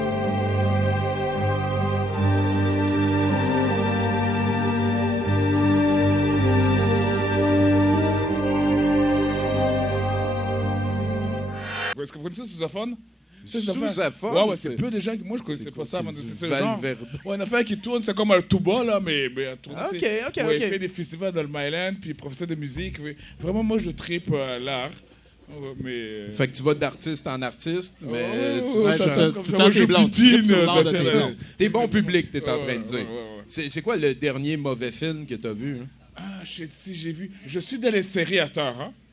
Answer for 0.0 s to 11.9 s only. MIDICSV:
0, 0, Header, 1, 10, 480
1, 0, Start_track
1, 0, Key_signature, -2, "minor"
1, 0, Tempo, 769231
1, 1347, Time_signature, 4, 2, 24, 8
1, 7444, End_track
2, 0, Start_track
2, 0, Title_t, "Violin section"
2, 0, Program_c, 0, 48
2, 0, Note_on_c, 0, 79, 51
2, 1320, Note_off_c, 0, 79, 0
2, 1345, Note_on_c, 0, 81, 57
2, 3241, Note_off_c, 0, 81, 0
2, 3263, Note_on_c, 0, 81, 59
2, 5160, Note_off_c, 0, 81, 0
2, 5191, Note_on_c, 0, 79, 49
2, 7084, Note_off_c, 0, 79, 0
2, 7444, End_track
3, 0, Start_track
3, 0, Title_t, "Synth texture"
3, 0, Program_c, 1, 99
3, 0, Note_on_c, 1, 72, 47
3, 0, Note_on_c, 1, 75, 49
3, 0, Note_on_c, 1, 79, 44
3, 1318, Note_off_c, 1, 79, 0
3, 1320, Note_off_c, 1, 75, 0
3, 1323, Note_off_c, 1, 72, 0
3, 1352, Note_on_c, 1, 74, 50
3, 1353, Note_on_c, 1, 70, 47
3, 1354, Note_on_c, 1, 81, 53
3, 3269, Note_off_c, 1, 74, 0
3, 3269, Note_off_c, 1, 81, 0
3, 3270, Note_off_c, 1, 70, 0
3, 3276, Note_on_c, 1, 81, 52
3, 3280, Note_on_c, 1, 70, 50
3, 3285, Note_on_c, 1, 74, 51
3, 5167, Note_off_c, 1, 81, 0
3, 5169, Note_off_c, 1, 70, 0
3, 5171, Note_off_c, 1, 74, 0
3, 5188, Note_on_c, 1, 75, 48
3, 5188, Note_on_c, 1, 79, 51
3, 5191, Note_on_c, 1, 72, 46
3, 7108, Note_off_c, 1, 75, 0
3, 7108, Note_off_c, 1, 79, 0
3, 7109, Note_off_c, 1, 72, 0
3, 7444, End_track
4, 0, Start_track
4, 0, Title_t, "Violin section"
4, 0, Program_c, 2, 48
4, 0, Note_on_c, 2, 72, 50
4, 1323, Note_off_c, 2, 72, 0
4, 1342, Note_on_c, 2, 70, 55
4, 3240, Note_off_c, 2, 70, 0
4, 3268, Note_on_c, 2, 70, 60
4, 5163, Note_off_c, 2, 70, 0
4, 5187, Note_on_c, 2, 72, 55
4, 7082, Note_off_c, 2, 72, 0
4, 7444, End_track
5, 0, Start_track
5, 0, Title_t, "Viola section"
5, 0, Program_c, 3, 48
5, 0, Note_on_c, 3, 67, 49
5, 1321, Note_off_c, 3, 67, 0
5, 1347, Note_on_c, 3, 67, 59
5, 3242, Note_off_c, 3, 67, 0
5, 3269, Note_on_c, 3, 67, 61
5, 5163, Note_off_c, 3, 67, 0
5, 5189, Note_on_c, 3, 67, 47
5, 7083, Note_off_c, 3, 67, 0
5, 7444, End_track
6, 0, Start_track
6, 0, Title_t, "French horn section"
6, 0, Program_c, 4, 60
6, 0, Note_on_c, 4, 57, 65
6, 603, Note_off_c, 4, 57, 0
6, 1347, Note_on_c, 4, 62, 76
6, 2042, Note_off_c, 4, 62, 0
6, 2060, Note_on_c, 4, 60, 76
6, 2304, Note_off_c, 4, 60, 0
6, 2304, Note_on_c, 4, 58, 79
6, 3266, Note_off_c, 4, 58, 0
6, 3267, Note_on_c, 4, 62, 77
6, 3973, Note_off_c, 4, 62, 0
6, 3990, Note_on_c, 4, 60, 67
6, 4222, Note_on_c, 4, 58, 68
6, 4229, Note_off_c, 4, 60, 0
6, 4464, Note_on_c, 4, 62, 69
6, 4465, Note_off_c, 4, 58, 0
6, 4942, Note_on_c, 4, 63, 74
6, 4946, Note_off_c, 4, 62, 0
6, 5184, Note_off_c, 4, 63, 0
6, 5184, Note_on_c, 4, 62, 64
6, 5796, Note_off_c, 4, 62, 0
6, 5902, Note_on_c, 4, 60, 53
6, 6140, Note_off_c, 4, 60, 0
6, 6155, Note_on_c, 4, 58, 49
6, 6864, Note_on_c, 4, 57, 44
6, 6871, Note_off_c, 4, 58, 0
6, 7105, Note_off_c, 4, 57, 0
6, 7444, End_track
7, 0, Start_track
7, 0, Title_t, "Cello section"
7, 0, Program_c, 5, 48
7, 151, Note_on_c, 5, 43, 66
7, 294, Note_off_c, 5, 43, 0
7, 395, Note_on_c, 5, 55, 50
7, 537, Note_off_c, 5, 55, 0
7, 637, Note_on_c, 5, 43, 47
7, 778, Note_off_c, 5, 43, 0
7, 871, Note_on_c, 5, 43, 71
7, 1014, Note_off_c, 5, 43, 0
7, 1112, Note_on_c, 5, 55, 52
7, 1255, Note_off_c, 5, 55, 0
7, 1355, Note_on_c, 5, 43, 69
7, 1496, Note_off_c, 5, 43, 0
7, 1593, Note_on_c, 5, 43, 49
7, 1735, Note_off_c, 5, 43, 0
7, 1833, Note_on_c, 5, 43, 52
7, 1975, Note_off_c, 5, 43, 0
7, 2068, Note_on_c, 5, 43, 74
7, 2212, Note_off_c, 5, 43, 0
7, 2302, Note_on_c, 5, 55, 53
7, 2447, Note_off_c, 5, 55, 0
7, 2547, Note_on_c, 5, 43, 53
7, 2691, Note_off_c, 5, 43, 0
7, 2789, Note_on_c, 5, 43, 66
7, 2932, Note_off_c, 5, 43, 0
7, 3031, Note_on_c, 5, 55, 47
7, 3174, Note_off_c, 5, 55, 0
7, 3272, Note_on_c, 5, 43, 67
7, 3415, Note_off_c, 5, 43, 0
7, 3518, Note_on_c, 5, 43, 51
7, 3659, Note_off_c, 5, 43, 0
7, 3755, Note_on_c, 5, 43, 46
7, 3897, Note_off_c, 5, 43, 0
7, 3996, Note_on_c, 5, 43, 65
7, 4138, Note_off_c, 5, 43, 0
7, 4235, Note_on_c, 5, 55, 49
7, 4377, Note_off_c, 5, 55, 0
7, 4477, Note_on_c, 5, 43, 50
7, 4618, Note_off_c, 5, 43, 0
7, 4717, Note_on_c, 5, 43, 62
7, 4858, Note_off_c, 5, 43, 0
7, 4950, Note_on_c, 5, 55, 39
7, 5093, Note_off_c, 5, 55, 0
7, 5190, Note_on_c, 5, 43, 53
7, 5333, Note_off_c, 5, 43, 0
7, 5430, Note_on_c, 5, 43, 41
7, 5573, Note_off_c, 5, 43, 0
7, 5675, Note_on_c, 5, 43, 36
7, 5817, Note_off_c, 5, 43, 0
7, 5905, Note_on_c, 5, 43, 47
7, 6050, Note_off_c, 5, 43, 0
7, 6149, Note_on_c, 5, 55, 32
7, 6293, Note_off_c, 5, 55, 0
7, 6388, Note_on_c, 5, 43, 35
7, 6532, Note_off_c, 5, 43, 0
7, 6627, Note_on_c, 5, 43, 38
7, 6771, Note_off_c, 5, 43, 0
7, 6868, Note_on_c, 5, 55, 29
7, 7012, Note_off_c, 5, 55, 0
7, 7444, End_track
8, 0, Start_track
8, 0, Title_t, "Cello section"
8, 0, Program_c, 6, 48
8, 0, Note_on_c, 6, 43, 48
8, 1326, Note_off_c, 6, 43, 0
8, 1343, Note_on_c, 6, 43, 58
8, 3240, Note_off_c, 6, 43, 0
8, 3260, Note_on_c, 6, 43, 55
8, 5159, Note_off_c, 6, 43, 0
8, 5188, Note_on_c, 6, 43, 48
8, 7083, Note_off_c, 6, 43, 0
8, 7444, End_track
9, 0, Start_track
9, 0, Title_t, "Double bass section"
9, 0, Program_c, 7, 48
9, 0, Note_on_c, 7, 31, 49
9, 1322, Note_off_c, 7, 31, 0
9, 1346, Note_on_c, 7, 31, 56
9, 3242, Note_off_c, 7, 31, 0
9, 3263, Note_on_c, 7, 31, 53
9, 5160, Note_off_c, 7, 31, 0
9, 5190, Note_on_c, 7, 31, 48
9, 7084, Note_off_c, 7, 31, 0
9, 7444, End_track
10, 0, Start_track
10, 0, Title_t, "Reverse cymbal"
10, 0, Program_c, 8, 119
10, 7110, Note_on_c, 8, 60, 29
10, 7444, Note_off_c, 8, 60, 0
10, 7444, End_track
0, 0, End_of_file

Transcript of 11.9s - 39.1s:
Est-ce que vous connaissez le sousaphone? Sousaphone? Ouais, ouais, c'est peu de gens qui. Moi, je connaissais pas ça. c'est ce genre. Ouais, une affaire qui tourne, c'est comme un tuba, là, mais, mais elle tourne, Ah, tu ok, ok, Ouais, ok. Il fait des festivals dans le Myland, puis professeur de musique. Vraiment, moi, je tripe à l'art. Mais. Fait que tu vas d'artiste en artiste, mais Ouais, euh, tu ouais, ça. Tout t'es de de tes bon public, t'es en train de dire. C'est c'est quoi le dernier mauvais film que t'as vu? hein? Ah, je sais si j'ai vu. Je suis dans les séries à cette heure, hein.